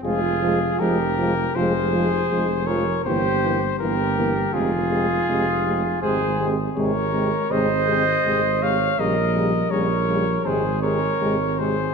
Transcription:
X:1
M:4/4
L:1/8
Q:1/4=81
K:Fm
V:1 name="Trumpet"
A2 B2 c3 d | c2 B2 A4 | c z d2 e3 f | e2 d2 c d2 c |]
V:2 name="Flugelhorn"
F2 G2 A3 B | G2 G2 F4 | A z B2 c3 d | B2 B2 A B2 A |]
V:3 name="French horn" clef=bass
A, A, A, A, A, A, A, A, | B, B, B, B, A, A, A, A, | A, A, A, A, A, A, A, A, | G, G, G, G, A, A, A, A, |]
V:4 name="Euphonium" clef=bass
F, F, F, F, F, F, F, F, | =E, E, E, E, C, C, C, C, | C, C, C, C, C, C, C, C, | D, D, D, D, C, C, C, C, |]
V:5 name="Tuba" clef=bass
F,,,2 F,,,2 F,,,2 F,,,2 | G,,,2 G,,,2 F,,,2 F,,,2 | A,,,2 A,,,2 A,,,2 A,,,2 | B,,,2 B,,,2 A,,,2 A,,,2 |]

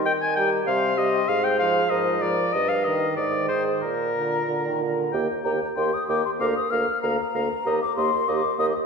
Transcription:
X:1
M:2/4
L:1/16
Q:1/4=96
K:Eb
V:1 name="Flute"
z2 b2 c'2 c'2 | z2 c'2 b2 b2 | z2 b2 e'2 e'2 | z2 b4 b2 |
z2 b2 c' e' d' c' | d' e' f'2 b4- | b d' c'2 d'2 e'2 |]
V:2 name="Oboe"
g a g2 f2 e2 | f g f2 e2 d2 | e f e2 d2 c2 | B6 z2 |
g2 g2 g2 g2 | f2 f2 f2 f2 | e2 e2 e2 e2 |]
V:3 name="Clarinet"
z2 G2 G2 G2 | z2 A2 B2 B2 | z2 B2 A2 A2 | z2 F4 F2 |
G2 G2 G2 G2 | B2 B2 B2 B2 | G2 G2 G2 G2 |]
V:4 name="French horn" clef=bass
z2 G,2 G,2 G,2 | z2 F,2 F,2 F,2 | z2 E,2 E,2 E,2 | z2 D,2 D, E, D,2 |
B,2 B,2 B,2 B,2 | B,2 B,2 B,2 B,2 | B,2 B,2 B,2 B,2 |]
V:5 name="Bassoon" clef=bass
E,4 C,4 | A,,4 A,,4 | G,,4 A,,4 | B,,4 B,,4 |
E,,2 E,,2 E,,2 E,,2 | D,,2 D,,2 D,,2 D,,2 | E,,2 E,,2 E,,2 E,,2 |]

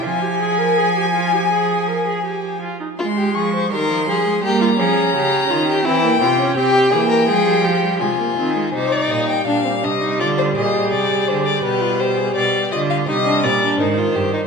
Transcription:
X:1
M:4/4
L:1/16
Q:1/4=83
K:Fm
V:1 name="Violin"
a12- a2 z2 | c'2 d'2 c'4 b8 | g4 g8 a4 | [K:Cm] c d e g f2 e2 d c e2 d2 c d |
=B2 c2 d2 e f e2 d2 c4 |]
V:2 name="Violin"
a12- a2 z2 | F G A c B2 A2 G F A2 G2 F G | =E2 F2 G2 A B A2 G2 F4 | [K:Cm] E4 D C D E F2 A6 |
G F G A G2 F2 E D C D E F G E |]
V:3 name="Viola"
F G A B A G F G A2 B A G2 F E | A,4 G, F, G, A, B,2 D6 | C B, C D C2 B,2 A, G, F, G, A, B, C A, | [K:Cm] G,16- |
G,8 G,4 E,4 |]
V:4 name="Cello" clef=bass
F,12- F,2 z2 | A,2 F,2 E,2 F,2 G,2 F,2 D,2 E,2 | =E,2 C,2 C,2 E,2 F,4 C,2 _E,2 | [K:Cm] C,2 B,,2 B,,2 C,2 D,2 B,,2 C,2 D,2 |
=B,,4 B,,2 D,2 C,2 _B,,2 A,,2 G,,2 |]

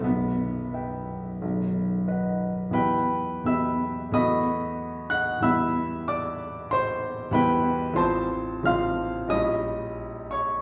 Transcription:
X:1
M:4/4
L:1/8
Q:1/4=91
K:Em
V:1 name="Grand piano"
B,6 z2 | [Bgb]2 [ebe']2 [^db^d']3 [ff'] | [ebe']2 [dd']2 [cc']2 [Bgb]2 | [cac']2 [=fc'=f']2 [^d^d']3 [^c^c'] |]
V:2 name="Grand piano"
[B,,,,B,,,]2 [Beg]2 [B,,,,B,,,]2 [B^df]2 | [E,,B,EG]2 [E,,B,EG]2 [E,,A,B,F]4 | [E,,G,B,E]6 [E,,G,B,E]2 | [A,,,=F,C=F]2 [A,,,F,CF]2 [^A,,,G,^CE]4 |]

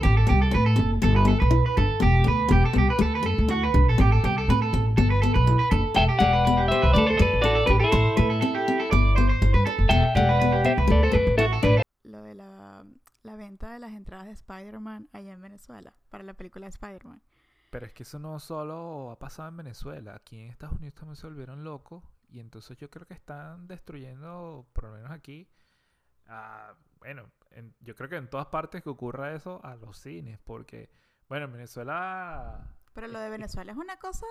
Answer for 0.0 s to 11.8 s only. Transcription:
X:1
M:4/4
L:1/16
Q:1/4=122
K:Em
V:1 name="Clean electric guitar"
z16 | z16 | z16 | [eg]2 [df]4 [ce]2 [Ad] [Ac] [Bd]2 [Ad]2 [GB] [EA]- |
[EA]8- [EA]3 z4 z | [eg]2 [df]4 [ce]2 [Ad] [Ac] [Bd]2 [Ae]2 [Bd] c |]
V:2 name="Clean electric guitar"
G A G A B A2 z A B A B2 B A2 | G2 B2 G A G B A B A2 F B2 A | G A G A B A2 z A B A B2 B A2 | A G G B B G2 B2 A A2 F A B A |
c2 B A A G2 A d2 c c2 B A2 | A z G B B G2 B2 A z2 F A B A |]
V:3 name="Steel-string acoustic guitar"
C2 B,2 C2 C2 B,2 B,2 E2 D2 | B,2 A,2 B,2 B,2 A,2 A,2 E2 D2 | C2 B,2 C2 C2 B,2 B,2 E2 D2 | B,2 A,2 B,2 B,2 A,2 A,2 E2 D2 |
z2 A,2 C2 C2 B,2 B,2 E2 D2 | B,2 A,2 B,2 B,2 A,2 A,2 E2 D2 |]
V:4 name="Upright bass" clef=bass
A,,,2 C,,2 A,,2 F,,,2 G,,,3 B,,,2 z G,,, z | E,,,2 D,,2 E,,, z C,, z D,,2 F,, D,,3 C,, ^A,,, | A,,,2 C,,2 A,,2 A,,,2 G,,,3 B,,,2 z F,,, z | E,,, z E,,,4- E,,, C,, D,,2 F,, A,,,3 A,,, z |
A,,, z A,,2 z4 G,,,4 G,,, G,, z F,,, | E,,, z E,,,4- E,,, C,, D,,2 F,, A,,,3 A,,, z |]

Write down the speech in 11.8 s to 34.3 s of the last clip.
lo de la, la venta de las entradas de Spider-Man allá en Venezuela para la película de Spider-Man? Pero es que eso no solo ha pasado en Venezuela. Aquí en Estados Unidos también se volvieron locos. Y entonces yo creo que están destruyendo, por lo menos aquí, a- bueno, en- yo creo que en todas partes que ocurra eso, a los cines. Porque, bueno, en Venezuela... Pero lo de Venezuela es una cosa...